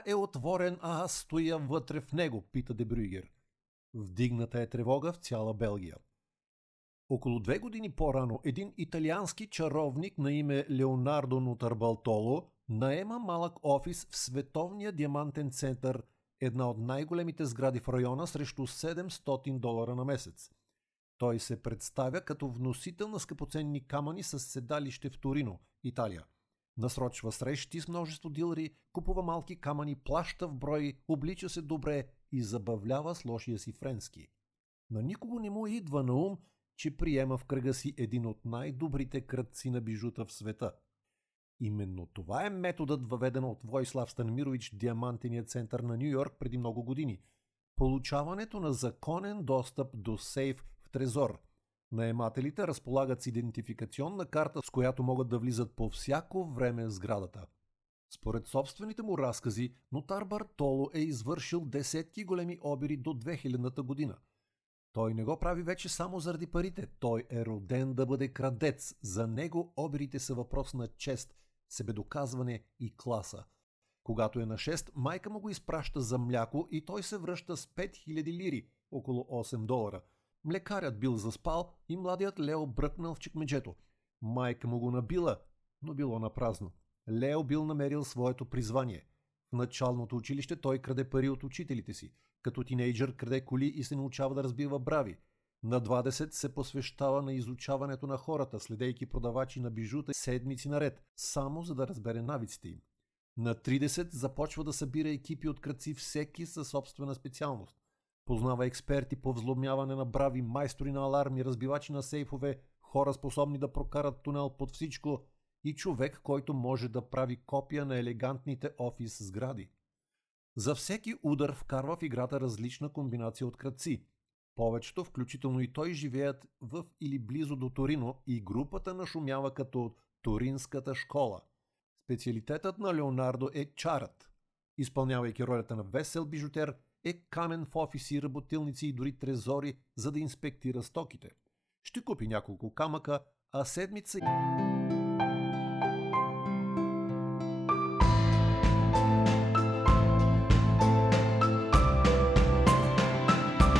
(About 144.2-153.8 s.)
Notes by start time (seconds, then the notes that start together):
Already playing: E3 C4 E4
144.26 C3 A5
144.58 G3
144.90 E4
145.20 C3 G5
145.53 E4
145.82 G4 G5
146.13 C3 C6
146.46 G3
146.77 E4
147.09 C3
147.40 E4
147.69 G4 D6
148.00 A1 A2 E3 A3 C4 E4 A4 C5 B5, kick, snare, crash
148.04 C5
148.32 A3 C4 E4 A4, closed hi-hat
148.48 A3 C4 E4 A4
148.63 A1 E4, kick, snare, closed hi-hat
148.79 A3 C4 E4 A4
148.93 A2 E3 A3 C4 E4 A4 C5 A5, closed hi-hat
149.26 A3 C4 E4 A4 C5, snare, closed hi-hat
149.42 A3 C4 E4 A4
149.55 E4 E6, closed hi-hat
149.73 A3 C4 E4 A4
149.86 A1 A2 E3 A3 C4 E4 C5 C6, kick, snare, closed hi-hat
149.90 E4 A4 C5
150.19 A3 C4 E4 A4, closed hi-hat
150.35 A3 C4 E4 A4
150.50 A1 E4, kick, snare, closed hi-hat
150.66 A3 C4 E4 A4
150.79 A2 E3 A3 C4 C5 A5, closed hi-hat
150.83 C4 E4 A4
151.12 A3 C4 E4 A4 C5, snare, closed hi-hat
151.29 A3 C4 E4 A4
151.41 E4 E6, closed hi-hat
151.59 A3 C4 E4 A4
151.73 C2 C3 G3 C4 D4 E4 C5 E5 D6, kick, snare, closed hi-hat, shaker
151.77 E4 G4
152.05 G3 D4 E4 G4 B4 C5 E5, snare, closed hi-hat
152.22 D4 E4 G4
152.36 C2 G3 D4 C5 E5, kick, snare, closed hi-hat
152.52 D4 E4 G4
152.67 C3 G3 D4 E4 G4 C5 E5 C6, snare, closed hi-hat, shaker
152.83 shaker
152.98 G3 D4 E4 G4 C5 E5, snare, closed hi-hat
153.13 D4 E4 G4
153.28 G3 D4 C5 E5 E6, snare, closed hi-hat
153.44 D4 E4 G4
153.60 C2 C3 G3 D4 E4 G4 C5 E5 D6, kick, snare, shaker
153.75 snare